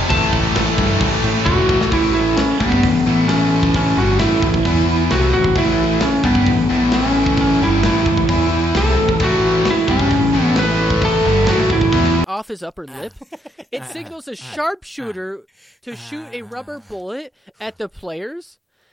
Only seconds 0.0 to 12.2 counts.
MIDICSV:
0, 0, Header, 1, 10, 480
1, 0, Start_track
1, 0, Tempo, 454890
1, 111, Time_signature, 4, 2, 24, 8
1, 12919, End_track
2, 0, Start_track
2, 0, Title_t, "Lead electric guitar"
2, 0, Program_c, 0, 29
2, 102, Note_on_c, 0, 81, 93
2, 1502, Note_off_c, 0, 81, 0
2, 1537, Note_on_c, 0, 66, 94
2, 1988, Note_off_c, 0, 66, 0
2, 2040, Note_on_c, 0, 64, 80
2, 2251, Note_off_c, 0, 64, 0
2, 2264, Note_on_c, 0, 64, 83
2, 2489, Note_off_c, 0, 64, 0
2, 2490, Note_on_c, 0, 61, 72
2, 2738, Note_off_c, 0, 61, 0
2, 2743, Note_on_c, 0, 59, 78
2, 3457, Note_off_c, 0, 59, 0
2, 3462, Note_on_c, 0, 61, 86
2, 3954, Note_off_c, 0, 61, 0
2, 3967, Note_on_c, 0, 61, 84
2, 4203, Note_on_c, 0, 66, 83
2, 4204, Note_off_c, 0, 61, 0
2, 4422, Note_off_c, 0, 66, 0
2, 4426, Note_on_c, 0, 64, 88
2, 5345, Note_off_c, 0, 64, 0
2, 5396, Note_on_c, 0, 66, 84
2, 5617, Note_off_c, 0, 66, 0
2, 5630, Note_on_c, 0, 66, 90
2, 5876, Note_off_c, 0, 66, 0
2, 5889, Note_on_c, 0, 64, 95
2, 6360, Note_on_c, 0, 61, 83
2, 6373, Note_off_c, 0, 64, 0
2, 6577, Note_off_c, 0, 61, 0
2, 6593, Note_on_c, 0, 59, 90
2, 7318, Note_off_c, 0, 59, 0
2, 7322, Note_on_c, 0, 61, 91
2, 7805, Note_off_c, 0, 61, 0
2, 7818, Note_on_c, 0, 61, 92
2, 8028, Note_off_c, 0, 61, 0
2, 8059, Note_on_c, 0, 64, 86
2, 8277, Note_off_c, 0, 64, 0
2, 8290, Note_on_c, 0, 64, 87
2, 9197, Note_off_c, 0, 64, 0
2, 9257, Note_on_c, 0, 69, 95
2, 9691, Note_off_c, 0, 69, 0
2, 9750, Note_on_c, 0, 66, 96
2, 10223, Note_off_c, 0, 66, 0
2, 10241, Note_on_c, 0, 64, 90
2, 10454, Note_on_c, 0, 61, 91
2, 10462, Note_off_c, 0, 64, 0
2, 11003, Note_off_c, 0, 61, 0
2, 11003, Note_on_c, 0, 59, 91
2, 11174, Note_on_c, 0, 71, 102
2, 11183, Note_off_c, 0, 59, 0
2, 11655, Note_off_c, 0, 71, 0
2, 11659, Note_on_c, 0, 69, 99
2, 12121, Note_on_c, 0, 66, 94
2, 12138, Note_off_c, 0, 69, 0
2, 12339, Note_off_c, 0, 66, 0
2, 12373, Note_on_c, 0, 64, 89
2, 12919, Note_off_c, 0, 64, 0
2, 12919, End_track
3, 0, Start_track
3, 0, Title_t, "Distorted electric guitar"
3, 0, Program_c, 1, 30
3, 0, Note_on_c, 1, 53, 99
3, 111, Note_off_c, 1, 53, 0
3, 1051, Note_on_c, 1, 45, 94
3, 1079, Note_on_c, 1, 52, 83
3, 1094, Note_on_c, 1, 57, 98
3, 2004, Note_off_c, 1, 45, 0
3, 2018, Note_off_c, 1, 52, 0
3, 2026, Note_off_c, 1, 57, 0
3, 12919, End_track
4, 0, Start_track
4, 0, Title_t, "Distorted electric guitar"
4, 0, Program_c, 2, 30
4, 0, Note_on_c, 2, 53, 90
4, 99, Note_on_c, 2, 45, 93
4, 106, Note_off_c, 2, 53, 0
4, 117, Note_on_c, 2, 52, 96
4, 130, Note_on_c, 2, 57, 109
4, 1286, Note_off_c, 2, 57, 0
4, 1289, Note_off_c, 2, 45, 0
4, 1298, Note_off_c, 2, 52, 0
4, 1299, Note_on_c, 2, 57, 86
4, 1315, Note_on_c, 2, 52, 83
4, 1330, Note_on_c, 2, 45, 75
4, 1521, Note_off_c, 2, 45, 0
4, 1529, Note_off_c, 2, 57, 0
4, 1534, Note_on_c, 2, 45, 77
4, 1537, Note_off_c, 2, 52, 0
4, 1551, Note_on_c, 2, 52, 83
4, 1565, Note_on_c, 2, 57, 87
4, 2004, Note_off_c, 2, 45, 0
4, 2009, Note_off_c, 2, 52, 0
4, 2016, Note_off_c, 2, 57, 0
4, 2017, Note_on_c, 2, 45, 92
4, 2022, Note_on_c, 2, 52, 93
4, 2028, Note_on_c, 2, 57, 97
4, 2495, Note_off_c, 2, 45, 0
4, 2497, Note_off_c, 2, 52, 0
4, 2501, Note_off_c, 2, 57, 0
4, 2757, Note_on_c, 2, 55, 96
4, 2759, Note_on_c, 2, 62, 88
4, 2770, Note_on_c, 2, 67, 94
4, 2985, Note_off_c, 2, 55, 0
4, 2986, Note_off_c, 2, 62, 0
4, 2992, Note_off_c, 2, 67, 0
4, 3006, Note_on_c, 2, 45, 55
4, 3013, Note_on_c, 2, 52, 71
4, 3189, Note_off_c, 2, 45, 0
4, 3192, Note_off_c, 2, 52, 0
4, 3237, Note_on_c, 2, 45, 79
4, 3246, Note_on_c, 2, 52, 95
4, 3247, Note_on_c, 2, 57, 99
4, 4185, Note_off_c, 2, 45, 0
4, 4190, Note_off_c, 2, 52, 0
4, 4190, Note_off_c, 2, 57, 0
4, 4193, Note_on_c, 2, 43, 84
4, 4203, Note_on_c, 2, 50, 92
4, 4205, Note_on_c, 2, 55, 105
4, 4423, Note_off_c, 2, 43, 0
4, 4427, Note_off_c, 2, 50, 0
4, 4429, Note_off_c, 2, 55, 0
4, 4431, Note_on_c, 2, 45, 96
4, 4437, Note_on_c, 2, 52, 97
4, 4439, Note_on_c, 2, 57, 92
4, 4662, Note_off_c, 2, 45, 0
4, 4665, Note_off_c, 2, 52, 0
4, 4666, Note_off_c, 2, 57, 0
4, 4674, Note_on_c, 2, 45, 68
4, 4677, Note_on_c, 2, 52, 71
4, 4863, Note_off_c, 2, 45, 0
4, 4865, Note_off_c, 2, 52, 0
4, 4910, Note_on_c, 2, 52, 89
4, 4919, Note_on_c, 2, 59, 92
4, 4923, Note_on_c, 2, 64, 97
4, 5382, Note_off_c, 2, 52, 0
4, 5386, Note_off_c, 2, 59, 0
4, 5386, Note_on_c, 2, 48, 85
4, 5388, Note_off_c, 2, 64, 0
4, 5396, Note_on_c, 2, 55, 98
4, 5399, Note_on_c, 2, 60, 108
4, 5620, Note_off_c, 2, 48, 0
4, 5625, Note_off_c, 2, 55, 0
4, 5626, Note_off_c, 2, 60, 0
4, 5635, Note_on_c, 2, 45, 54
4, 5636, Note_on_c, 2, 52, 65
4, 5823, Note_off_c, 2, 45, 0
4, 5824, Note_off_c, 2, 52, 0
4, 5870, Note_on_c, 2, 45, 85
4, 5877, Note_on_c, 2, 52, 100
4, 5880, Note_on_c, 2, 57, 92
4, 6342, Note_off_c, 2, 45, 0
4, 6346, Note_off_c, 2, 52, 0
4, 6347, Note_off_c, 2, 57, 0
4, 6590, Note_on_c, 2, 55, 93
4, 6599, Note_on_c, 2, 62, 93
4, 6602, Note_on_c, 2, 67, 108
4, 6822, Note_off_c, 2, 55, 0
4, 6826, Note_off_c, 2, 62, 0
4, 6828, Note_off_c, 2, 67, 0
4, 6832, Note_on_c, 2, 45, 64
4, 6839, Note_on_c, 2, 52, 68
4, 7022, Note_off_c, 2, 45, 0
4, 7026, Note_off_c, 2, 52, 0
4, 7066, Note_on_c, 2, 45, 89
4, 7071, Note_on_c, 2, 52, 94
4, 7080, Note_on_c, 2, 57, 93
4, 8020, Note_off_c, 2, 45, 0
4, 8023, Note_off_c, 2, 52, 0
4, 8027, Note_off_c, 2, 57, 0
4, 8037, Note_on_c, 2, 43, 81
4, 8040, Note_on_c, 2, 50, 100
4, 8042, Note_on_c, 2, 55, 100
4, 8266, Note_off_c, 2, 43, 0
4, 8267, Note_off_c, 2, 50, 0
4, 8268, Note_off_c, 2, 55, 0
4, 8271, Note_on_c, 2, 45, 90
4, 8275, Note_on_c, 2, 52, 91
4, 8281, Note_on_c, 2, 57, 98
4, 8503, Note_off_c, 2, 45, 0
4, 8505, Note_off_c, 2, 52, 0
4, 8508, Note_off_c, 2, 57, 0
4, 8521, Note_on_c, 2, 45, 61
4, 8523, Note_on_c, 2, 52, 65
4, 8707, Note_off_c, 2, 45, 0
4, 8708, Note_off_c, 2, 52, 0
4, 8758, Note_on_c, 2, 52, 82
4, 8762, Note_on_c, 2, 59, 93
4, 8770, Note_on_c, 2, 64, 100
4, 9226, Note_off_c, 2, 52, 0
4, 9228, Note_off_c, 2, 59, 0
4, 9232, Note_off_c, 2, 64, 0
4, 9236, Note_on_c, 2, 48, 94
4, 9244, Note_on_c, 2, 55, 97
4, 9250, Note_on_c, 2, 60, 111
4, 9465, Note_off_c, 2, 48, 0
4, 9469, Note_off_c, 2, 55, 0
4, 9472, Note_off_c, 2, 60, 0
4, 9478, Note_on_c, 2, 45, 56
4, 9481, Note_on_c, 2, 52, 65
4, 9666, Note_off_c, 2, 45, 0
4, 9667, Note_off_c, 2, 52, 0
4, 9712, Note_on_c, 2, 45, 93
4, 9718, Note_on_c, 2, 52, 89
4, 9727, Note_on_c, 2, 57, 99
4, 10183, Note_off_c, 2, 45, 0
4, 10186, Note_off_c, 2, 52, 0
4, 10191, Note_off_c, 2, 57, 0
4, 10439, Note_on_c, 2, 55, 93
4, 10446, Note_on_c, 2, 62, 101
4, 10454, Note_on_c, 2, 67, 104
4, 10667, Note_off_c, 2, 55, 0
4, 10671, Note_off_c, 2, 62, 0
4, 10674, Note_off_c, 2, 67, 0
4, 10674, Note_on_c, 2, 45, 61
4, 10685, Note_on_c, 2, 52, 71
4, 10864, Note_off_c, 2, 45, 0
4, 10869, Note_off_c, 2, 52, 0
4, 10920, Note_on_c, 2, 45, 79
4, 10925, Note_on_c, 2, 52, 93
4, 10935, Note_on_c, 2, 57, 93
4, 11868, Note_off_c, 2, 45, 0
4, 11870, Note_off_c, 2, 52, 0
4, 11875, Note_off_c, 2, 57, 0
4, 11875, Note_on_c, 2, 43, 93
4, 11883, Note_on_c, 2, 50, 95
4, 11883, Note_on_c, 2, 55, 97
4, 12103, Note_off_c, 2, 50, 0
4, 12105, Note_off_c, 2, 43, 0
4, 12107, Note_on_c, 2, 45, 96
4, 12109, Note_off_c, 2, 55, 0
4, 12115, Note_on_c, 2, 52, 90
4, 12120, Note_on_c, 2, 57, 101
4, 12341, Note_off_c, 2, 45, 0
4, 12345, Note_off_c, 2, 52, 0
4, 12348, Note_off_c, 2, 57, 0
4, 12353, Note_on_c, 2, 45, 57
4, 12361, Note_on_c, 2, 52, 68
4, 12544, Note_off_c, 2, 45, 0
4, 12547, Note_off_c, 2, 52, 0
4, 12583, Note_on_c, 2, 52, 89
4, 12591, Note_on_c, 2, 59, 90
4, 12594, Note_on_c, 2, 64, 97
4, 12919, Note_off_c, 2, 52, 0
4, 12919, Note_off_c, 2, 59, 0
4, 12919, Note_off_c, 2, 64, 0
4, 12919, End_track
5, 0, Start_track
5, 0, Title_t, "Overdriven electric guitar"
5, 0, Program_c, 3, 29
5, 1780, Note_on_c, 3, 57, 78
5, 1793, Note_on_c, 3, 52, 85
5, 1809, Note_on_c, 3, 45, 67
5, 2007, Note_off_c, 3, 45, 0
5, 2009, Note_off_c, 3, 57, 0
5, 2011, Note_off_c, 3, 52, 0
5, 12919, End_track
6, 0, Start_track
6, 0, Title_t, "Picked electric bass"
6, 0, Program_c, 4, 34
6, 109, Note_on_c, 4, 33, 101
6, 257, Note_off_c, 4, 33, 0
6, 348, Note_on_c, 4, 33, 96
6, 496, Note_off_c, 4, 33, 0
6, 592, Note_on_c, 4, 33, 98
6, 738, Note_off_c, 4, 33, 0
6, 828, Note_on_c, 4, 43, 90
6, 976, Note_off_c, 4, 43, 0
6, 1066, Note_on_c, 4, 33, 90
6, 1214, Note_off_c, 4, 33, 0
6, 1304, Note_on_c, 4, 45, 93
6, 1453, Note_off_c, 4, 45, 0
6, 1547, Note_on_c, 4, 28, 91
6, 1695, Note_off_c, 4, 28, 0
6, 1783, Note_on_c, 4, 33, 87
6, 1932, Note_off_c, 4, 33, 0
6, 2029, Note_on_c, 4, 33, 97
6, 2475, Note_off_c, 4, 33, 0
6, 2751, Note_on_c, 4, 43, 89
6, 2972, Note_off_c, 4, 43, 0
6, 2992, Note_on_c, 4, 33, 76
6, 3213, Note_off_c, 4, 33, 0
6, 3229, Note_on_c, 4, 33, 95
6, 4146, Note_off_c, 4, 33, 0
6, 4193, Note_on_c, 4, 31, 90
6, 4414, Note_off_c, 4, 31, 0
6, 4436, Note_on_c, 4, 33, 92
6, 4656, Note_off_c, 4, 33, 0
6, 4667, Note_on_c, 4, 33, 76
6, 4891, Note_off_c, 4, 33, 0
6, 4912, Note_on_c, 4, 40, 84
6, 5357, Note_off_c, 4, 40, 0
6, 5393, Note_on_c, 4, 36, 88
6, 5614, Note_off_c, 4, 36, 0
6, 5635, Note_on_c, 4, 33, 73
6, 5855, Note_off_c, 4, 33, 0
6, 5863, Note_on_c, 4, 33, 95
6, 6312, Note_off_c, 4, 33, 0
6, 6582, Note_on_c, 4, 43, 93
6, 6808, Note_off_c, 4, 43, 0
6, 6823, Note_on_c, 4, 33, 77
6, 7049, Note_off_c, 4, 33, 0
6, 7069, Note_on_c, 4, 33, 90
6, 7987, Note_off_c, 4, 33, 0
6, 8038, Note_on_c, 4, 31, 87
6, 8257, Note_off_c, 4, 31, 0
6, 8278, Note_on_c, 4, 33, 89
6, 8497, Note_off_c, 4, 33, 0
6, 8506, Note_on_c, 4, 33, 73
6, 8730, Note_off_c, 4, 33, 0
6, 8750, Note_on_c, 4, 40, 85
6, 9196, Note_off_c, 4, 40, 0
6, 9232, Note_on_c, 4, 36, 85
6, 9454, Note_off_c, 4, 36, 0
6, 9476, Note_on_c, 4, 33, 69
6, 9696, Note_off_c, 4, 33, 0
6, 9709, Note_on_c, 4, 33, 94
6, 10156, Note_off_c, 4, 33, 0
6, 10428, Note_on_c, 4, 43, 86
6, 10652, Note_off_c, 4, 43, 0
6, 10665, Note_on_c, 4, 33, 80
6, 10891, Note_off_c, 4, 33, 0
6, 10919, Note_on_c, 4, 33, 86
6, 11832, Note_off_c, 4, 33, 0
6, 11872, Note_on_c, 4, 31, 91
6, 12094, Note_off_c, 4, 31, 0
6, 12105, Note_on_c, 4, 33, 92
6, 12330, Note_off_c, 4, 33, 0
6, 12344, Note_on_c, 4, 33, 81
6, 12570, Note_off_c, 4, 33, 0
6, 12584, Note_on_c, 4, 40, 92
6, 12919, Note_off_c, 4, 40, 0
6, 12919, End_track
7, 0, Start_track
7, 0, Title_t, "Muted distorted electric guitar strokes"
7, 2513, Note_on_c, 9, 29, 52
7, 2619, Note_off_c, 9, 29, 0
7, 6358, Note_on_c, 9, 29, 61
7, 6464, Note_off_c, 9, 29, 0
7, 10201, Note_on_c, 9, 29, 55
7, 10306, Note_off_c, 9, 29, 0
7, 12919, End_track
8, 0, Start_track
8, 0, Title_t, "Muted overdriven electric guitar strokes"
8, 2510, Note_on_c, 9, 29, 53
8, 2616, Note_off_c, 9, 29, 0
8, 6360, Note_on_c, 9, 29, 56
8, 6466, Note_off_c, 9, 29, 0
8, 10184, Note_on_c, 9, 29, 54
8, 10290, Note_off_c, 9, 29, 0
8, 12919, End_track
9, 0, Start_track
9, 0, Title_t, "Muted picked electric bass strokes"
9, 2518, Note_on_c, 9, 29, 40
9, 2623, Note_off_c, 9, 29, 0
9, 6355, Note_on_c, 9, 29, 39
9, 6460, Note_off_c, 9, 29, 0
9, 10191, Note_on_c, 9, 29, 42
9, 10297, Note_off_c, 9, 29, 0
9, 12919, End_track
10, 0, Start_track
10, 0, Title_t, "Drums"
10, 109, Note_on_c, 9, 36, 116
10, 112, Note_on_c, 9, 49, 92
10, 215, Note_off_c, 9, 36, 0
10, 218, Note_off_c, 9, 49, 0
10, 347, Note_on_c, 9, 36, 83
10, 348, Note_on_c, 9, 49, 69
10, 452, Note_off_c, 9, 36, 0
10, 454, Note_off_c, 9, 49, 0
10, 586, Note_on_c, 9, 49, 89
10, 589, Note_on_c, 9, 38, 120
10, 692, Note_off_c, 9, 49, 0
10, 695, Note_off_c, 9, 38, 0
10, 825, Note_on_c, 9, 36, 88
10, 829, Note_on_c, 9, 49, 70
10, 930, Note_off_c, 9, 36, 0
10, 935, Note_off_c, 9, 49, 0
10, 1060, Note_on_c, 9, 49, 92
10, 1064, Note_on_c, 9, 36, 114
10, 1165, Note_off_c, 9, 49, 0
10, 1169, Note_off_c, 9, 36, 0
10, 1307, Note_on_c, 9, 49, 69
10, 1413, Note_off_c, 9, 49, 0
10, 1544, Note_on_c, 9, 36, 74
10, 1649, Note_off_c, 9, 36, 0
10, 1785, Note_on_c, 9, 36, 97
10, 1891, Note_off_c, 9, 36, 0
10, 1912, Note_on_c, 9, 38, 88
10, 2017, Note_off_c, 9, 38, 0
10, 2025, Note_on_c, 9, 46, 58
10, 2026, Note_on_c, 9, 36, 109
10, 2131, Note_off_c, 9, 36, 0
10, 2131, Note_off_c, 9, 46, 0
10, 2503, Note_on_c, 9, 46, 53
10, 2506, Note_on_c, 9, 38, 103
10, 2609, Note_off_c, 9, 46, 0
10, 2612, Note_off_c, 9, 38, 0
10, 2748, Note_on_c, 9, 36, 85
10, 2853, Note_off_c, 9, 36, 0
10, 2870, Note_on_c, 9, 36, 81
10, 2975, Note_off_c, 9, 36, 0
10, 2990, Note_on_c, 9, 46, 59
10, 2991, Note_on_c, 9, 36, 90
10, 3095, Note_off_c, 9, 46, 0
10, 3096, Note_off_c, 9, 36, 0
10, 3470, Note_on_c, 9, 46, 61
10, 3473, Note_on_c, 9, 38, 115
10, 3576, Note_off_c, 9, 46, 0
10, 3579, Note_off_c, 9, 38, 0
10, 3830, Note_on_c, 9, 36, 78
10, 3935, Note_off_c, 9, 36, 0
10, 3951, Note_on_c, 9, 36, 95
10, 3956, Note_on_c, 9, 46, 65
10, 4057, Note_off_c, 9, 36, 0
10, 4061, Note_off_c, 9, 46, 0
10, 4424, Note_on_c, 9, 46, 59
10, 4427, Note_on_c, 9, 38, 110
10, 4529, Note_off_c, 9, 46, 0
10, 4532, Note_off_c, 9, 38, 0
10, 4669, Note_on_c, 9, 36, 86
10, 4775, Note_off_c, 9, 36, 0
10, 4791, Note_on_c, 9, 36, 83
10, 4896, Note_off_c, 9, 36, 0
10, 4910, Note_on_c, 9, 36, 98
10, 4911, Note_on_c, 9, 46, 61
10, 5015, Note_off_c, 9, 36, 0
10, 5016, Note_off_c, 9, 46, 0
10, 5387, Note_on_c, 9, 46, 58
10, 5390, Note_on_c, 9, 38, 108
10, 5492, Note_off_c, 9, 46, 0
10, 5495, Note_off_c, 9, 38, 0
10, 5744, Note_on_c, 9, 36, 81
10, 5850, Note_off_c, 9, 36, 0
10, 5859, Note_on_c, 9, 46, 58
10, 5863, Note_on_c, 9, 36, 94
10, 5964, Note_off_c, 9, 46, 0
10, 5969, Note_off_c, 9, 36, 0
10, 6337, Note_on_c, 9, 46, 55
10, 6340, Note_on_c, 9, 38, 106
10, 6443, Note_off_c, 9, 46, 0
10, 6446, Note_off_c, 9, 38, 0
10, 6581, Note_on_c, 9, 36, 85
10, 6687, Note_off_c, 9, 36, 0
10, 6702, Note_on_c, 9, 36, 79
10, 6808, Note_off_c, 9, 36, 0
10, 6818, Note_on_c, 9, 46, 58
10, 6822, Note_on_c, 9, 36, 95
10, 6924, Note_off_c, 9, 46, 0
10, 6927, Note_off_c, 9, 36, 0
10, 7298, Note_on_c, 9, 46, 61
10, 7302, Note_on_c, 9, 38, 115
10, 7404, Note_off_c, 9, 46, 0
10, 7407, Note_off_c, 9, 38, 0
10, 7664, Note_on_c, 9, 36, 76
10, 7769, Note_off_c, 9, 36, 0
10, 7776, Note_on_c, 9, 46, 58
10, 7782, Note_on_c, 9, 36, 90
10, 7882, Note_off_c, 9, 46, 0
10, 7887, Note_off_c, 9, 36, 0
10, 8264, Note_on_c, 9, 46, 61
10, 8267, Note_on_c, 9, 38, 107
10, 8369, Note_off_c, 9, 46, 0
10, 8372, Note_off_c, 9, 38, 0
10, 8506, Note_on_c, 9, 36, 85
10, 8611, Note_off_c, 9, 36, 0
10, 8626, Note_on_c, 9, 36, 81
10, 8731, Note_off_c, 9, 36, 0
10, 8746, Note_on_c, 9, 46, 57
10, 8747, Note_on_c, 9, 36, 98
10, 8851, Note_off_c, 9, 46, 0
10, 8852, Note_off_c, 9, 36, 0
10, 9229, Note_on_c, 9, 46, 60
10, 9232, Note_on_c, 9, 38, 120
10, 9334, Note_off_c, 9, 46, 0
10, 9337, Note_off_c, 9, 38, 0
10, 9589, Note_on_c, 9, 36, 80
10, 9694, Note_off_c, 9, 36, 0
10, 9704, Note_on_c, 9, 49, 90
10, 9709, Note_on_c, 9, 36, 95
10, 9810, Note_off_c, 9, 49, 0
10, 9815, Note_off_c, 9, 36, 0
10, 10184, Note_on_c, 9, 46, 56
10, 10187, Note_on_c, 9, 38, 103
10, 10289, Note_off_c, 9, 46, 0
10, 10293, Note_off_c, 9, 38, 0
10, 10426, Note_on_c, 9, 36, 89
10, 10532, Note_off_c, 9, 36, 0
10, 10546, Note_on_c, 9, 36, 81
10, 10652, Note_off_c, 9, 36, 0
10, 10658, Note_on_c, 9, 46, 57
10, 10666, Note_on_c, 9, 36, 89
10, 10764, Note_off_c, 9, 46, 0
10, 10771, Note_off_c, 9, 36, 0
10, 11141, Note_on_c, 9, 46, 57
10, 11144, Note_on_c, 9, 38, 109
10, 11246, Note_off_c, 9, 46, 0
10, 11249, Note_off_c, 9, 38, 0
10, 11506, Note_on_c, 9, 36, 81
10, 11612, Note_off_c, 9, 36, 0
10, 11626, Note_on_c, 9, 36, 99
10, 11626, Note_on_c, 9, 46, 61
10, 11731, Note_off_c, 9, 36, 0
10, 11732, Note_off_c, 9, 46, 0
10, 12100, Note_on_c, 9, 46, 61
10, 12103, Note_on_c, 9, 38, 110
10, 12205, Note_off_c, 9, 46, 0
10, 12208, Note_off_c, 9, 38, 0
10, 12346, Note_on_c, 9, 36, 82
10, 12451, Note_off_c, 9, 36, 0
10, 12465, Note_on_c, 9, 36, 78
10, 12570, Note_off_c, 9, 36, 0
10, 12581, Note_on_c, 9, 46, 61
10, 12584, Note_on_c, 9, 36, 96
10, 12686, Note_off_c, 9, 46, 0
10, 12689, Note_off_c, 9, 36, 0
10, 12703, Note_on_c, 9, 38, 33
10, 12809, Note_off_c, 9, 38, 0
10, 12919, End_track
0, 0, End_of_file